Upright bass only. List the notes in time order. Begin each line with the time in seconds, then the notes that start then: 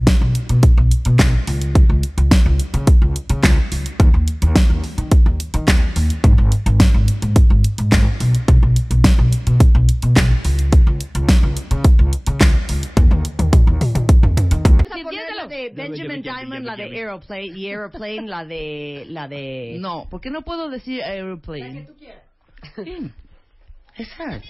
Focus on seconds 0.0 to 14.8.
0.21 B1
0.49 B2
0.77 B1
1.06 B2
1.19 B1
1.47 C#2
1.89 C#2
2.18 C#2
2.46 C#2
2.74 C#3
3.02 C#2
3.30 C#3
3.43 C#2
3.72 C#2
4.00 D#2
4.14 D#2
4.42 D#2
4.70 D#2
4.98 D#3
5.26 D#2
5.54 D#3
5.68 D#2
5.96 D#2
6.24 G#1
6.38 G#1
6.66 G#1
6.94 G#1
7.22 G#2
7.50 G#1
7.78 G#2
7.92 G#1
8.20 B1
8.48 B1
8.63 B1
8.91 B1
9.19 B1
9.47 B2
9.75 B1
10.03 B2
10.16 B1
10.45 C#2
10.87 C#2
11.15 C#2
11.43 C#2
11.71 C#3
11.99 C#2
12.27 C#3
12.41 C#2
12.69 C#2
12.97 D#2
13.11 D#2
13.39 D#2
13.67 D#2
13.95 D#3
14.23 D#2
14.51 D#3
14.65 D#2